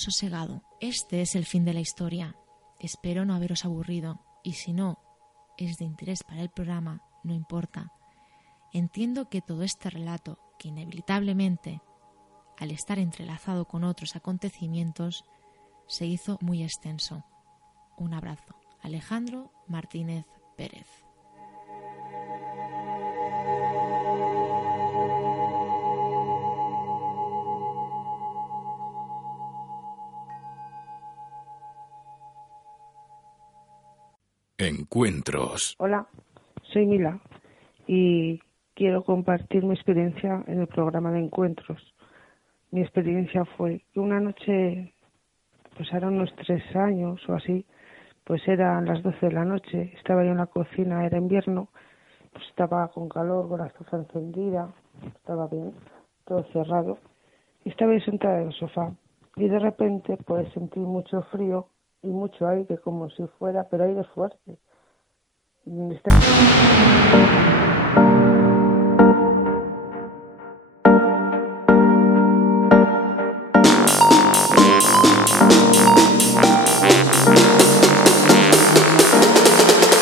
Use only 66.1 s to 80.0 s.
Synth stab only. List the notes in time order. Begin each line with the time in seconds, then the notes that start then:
67.13 G3 A#3 D4 A#4
67.96 G3 A#3 D4 A#4
68.99 G3 A#3 D4 A#4
70.85 G3 A#3 D4 A#4
71.68 G3 A#3 D4 A#4
72.71 G3 A#3 D4 A#4
73.54 G3 A#3 D4 A#4
74.57 G3 A#3 D4 A#4
75.40 G3 A#3 D4 A#4
76.43 G3 A#3 D4 A#4
77.27 G3 A#3 D4 A#4
78.29 G3 A#3 D4 A#4
79.13 G3 A#3 D4 A#4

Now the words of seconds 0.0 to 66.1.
sosegado. Este es el fin de la historia. Espero no haberos aburrido, y si no es de interés para el programa, no importa. Entiendo que todo este relato, que inevitablemente, al estar entrelazado con otros acontecimientos, se hizo muy extenso. Un abrazo. Alejandro Martínez Pérez. Encuentros. Hola, soy Mila y quiero compartir mi experiencia en el programa de encuentros. Mi experiencia fue que una noche, pues eran unos tres años o así, pues eran las doce de la noche, estaba yo en la cocina, era invierno, pues estaba con calor, con la estufa encendida, estaba bien, todo cerrado, y estaba yo sentada en el sofá y de repente pues sentí mucho frío y mucho aire como si fuera, pero aire fuerte. Este